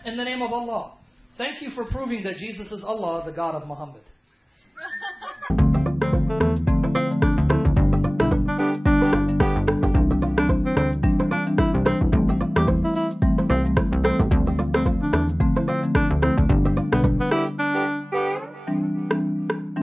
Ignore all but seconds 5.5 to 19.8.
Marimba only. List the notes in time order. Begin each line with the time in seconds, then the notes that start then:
5.58 D3 F3 A3 C4
6.01 D3 F3 A3 C4
6.67 D3 F3 A3 C4
7.10 D3 F3 A3 C4
7.49 D3 F3 A3 C4
7.76 D3 G3 B3 D4
8.19 D3 G3 B3 D4
8.85 D3 G3 B3 D4
9.28 D3 G3 B3 D4
9.67 D3 G3 B3 D4
9.94 E3 G3 C4 D4
10.37 E3 G3 C4 D4
11.03 E3 G3 C4 D4
11.47 E3 G3 C4 D4
11.85 E3 G3 C4 D4
12.13 E3 G3 A3 C4
12.56 E3 G3 A3 C4
13.22 E3 G3 A3 C4
13.65 E3 G3 A3 C4
14.04 E3 G3 A3 C4
14.31 D3 F3 A3 C4
14.74 D3 F3 A3 C4
15.40 D3 F3 A3 C4
15.83 D3 F3 A3 C4
16.22 D3 F3 A3 C4
16.49 D3 G3 B3 D4
16.92 D3 G3 B3 D4
18.67 E3 G3 C4 D4
19.10 E3 G3 C4 D4
19.76 E3 G3 C4 D4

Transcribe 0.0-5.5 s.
In the name of Allah. Thank you for proving that Jesus is Allah, the God of Muhammad.